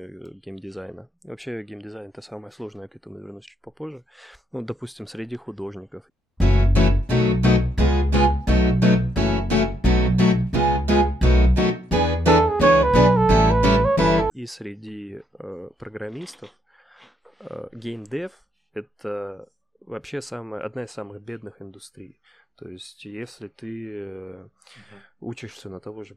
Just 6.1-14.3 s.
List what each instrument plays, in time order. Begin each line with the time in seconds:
6.40 upright bass F#1, steel-string acoustic guitar C#3 E3 F#3 A3 C#4 E4 F#4 A4
6.75 steel-string acoustic guitar C#3 E3 F#3 A3 C#4 E4 F#4 A4
7.09 upright bass B1, steel-string acoustic guitar B2 D#3 F#3 A3 B3 D#4 F#4 A4
7.43 steel-string acoustic guitar B2 D#3 F#3 A3 B3 D#4 F#4 A4
7.78 upright bass C#2, steel-string acoustic guitar C#3 G#3 B3 F4 G#4
8.12 steel-string acoustic guitar C#3 G#3 B3 F4 G#4
8.47 upright bass B1, steel-string acoustic guitar B2 D#3 F#3 A3 B3 D#4 F#4 A4
8.82 steel-string acoustic guitar B2 D#3 F#3 A3 B3 D#4 F#4 A4
9.16 upright bass F#1, steel-string acoustic guitar C#3 E3 F#3 A3 C#4 E4 F#4 A4
9.50 steel-string acoustic guitar C#3 E3 F#3 A3 C#4 E4 F#4 A4
9.84 upright bass B1, steel-string acoustic guitar B2 D#3 F#3 A3 B3 D#4 F#4 A4
10.18 steel-string acoustic guitar B2 D#3 F#3 A3 B3 D#4 F#4 A4
10.53 upright bass C#2, steel-string acoustic guitar C#3 G#3 B3 F4 G#4
10.88 steel-string acoustic guitar C#3 G#3 B3 F4 G#4
11.21 upright bass B1, steel-string acoustic guitar B2 D#3 F#3 A3 B3 D#4 F#4 A4
11.56 steel-string acoustic guitar B2 D#3 F#3 A3 B3 D#4 F#4 A4
11.91 upright bass E2, steel-string acoustic guitar E3 B3 D4 G#4 B4
12.25 steel-string acoustic guitar E3 B3 D4 G#4 B4, flugelhorn A4
12.48 flugelhorn G#4
12.59 upright bass C#2, steel-string acoustic guitar E3 B3 D4 G#4 B4, flugelhorn C#5
12.83 flugelhorn B4
12.94 upright bass B1, steel-string acoustic guitar E3 B3 D4 G#4 B4
13.17 flugelhorn A4
13.29 upright bass A1, steel-string acoustic guitar E3 G3 C#4 E4 A4
13.51 flugelhorn B4
13.63 steel-string acoustic guitar E3 G3 C#4 E4 A4
13.85 flugelhorn C#5
13.97 upright bass G1, steel-string acoustic guitar E3 G3 C#4 E4 A4, flugelhorn B4
14.19 flugelhorn A4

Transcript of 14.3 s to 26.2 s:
и среди э, программистов э, геймдев это вообще самая, одна из самых бедных индустрий. То есть, если ты uh-huh. учишься на того же